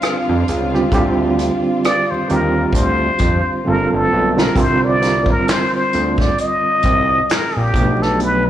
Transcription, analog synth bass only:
0.29 0.44 F2 medium
0.49 0.85 C#2 medium
0.93 1.51 D2 loud
2.11 2.18 D#2 soft
2.31 2.67 D#2 medium
2.74 3.11 D2 loud
3.21 3.41 F2 medium
3.67 3.87 G1 medium
3.93 4.08 G1 medium
4.13 4.49 B1 medium
4.57 5.30 C2 loud
5.94 6.30 D2 medium
6.85 7.21 C2 loud
7.57 7.71 A#1 medium
7.75 8.49 B1 loud

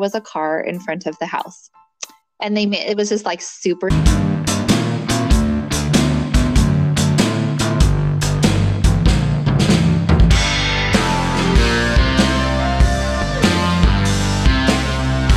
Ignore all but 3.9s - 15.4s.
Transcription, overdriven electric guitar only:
3.90 4.04 D#3 medium
3.90 4.04 C4 medium
4.07 4.43 D#3 medium
4.07 4.43 A#3 medium
4.47 4.67 D#3 medium
4.47 4.67 A#3 medium
4.69 5.06 D#3 medium
4.69 5.06 C4 medium
5.10 5.29 D#3 medium
5.10 5.29 C4 medium
5.31 5.68 D3 medium
5.31 5.68 A3 medium
5.72 5.91 D3 medium
5.72 5.92 A3 medium
5.94 6.31 D3 medium
5.94 6.31 B3 medium
6.34 6.54 D3 medium
6.34 6.54 B3 medium
6.56 6.93 D3 medium
6.56 6.93 A3 medium
6.97 7.16 D3 medium
6.97 7.17 A3 medium
7.18 7.55 D3 medium
7.18 7.56 B3 medium
7.60 7.79 D3 medium
7.60 7.79 B3 medium
7.82 8.18 G2 medium
7.82 8.18 D3 medium
8.22 8.41 G2 medium
8.22 8.42 D3 medium
8.44 8.81 G2 medium
8.44 8.81 E3 medium
8.85 9.04 G2 medium
8.85 9.04 E3 medium
9.07 9.43 G2 medium
9.07 9.43 D3 medium
9.48 9.67 G2 medium
9.48 9.67 D3 medium
9.69 10.05 G2 medium
9.69 10.06 E3 medium
10.09 10.29 G2 medium
10.09 10.29 E3 medium
10.31 10.93 G2 medium
10.94 11.55 F2 loud
11.56 11.96 A#2 loud
11.97 13.21 C3 medium
13.22 13.39 G2 medium
13.44 13.83 F3 loud
13.84 14.45 G2 medium
14.46 15.29 C3 medium
15.29 15.37 G2 medium

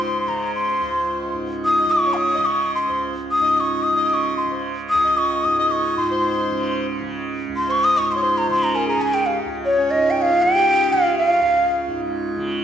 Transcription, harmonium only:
0.00 0.68 C5 medium
0.69 1.48 C5 soft
1.79 2.00 D#5 medium
2.02 2.07 D#5 soft
2.07 2.35 C#5 medium
2.34 2.91 D#5 medium
2.88 3.14 C5 soft
3.42 3.93 D#5 medium
3.96 4.52 D#5 medium
4.51 4.76 C5 soft
5.04 5.57 D#5 medium
5.59 6.08 D#5 medium
6.11 6.86 C5 medium
7.69 7.96 C5 medium
7.96 8.15 D#5 medium
8.16 8.22 C#5 medium
8.22 8.75 C5 medium
8.74 8.87 A#4 medium
8.87 9.12 G#4 medium
9.14 9.25 G#4 medium
9.27 9.50 G4 soft
9.77 10.30 C#4 medium
10.28 10.54 F4 medium
10.55 11.06 G4 medium
11.05 11.28 F4 medium
11.29 12.01 F4 medium

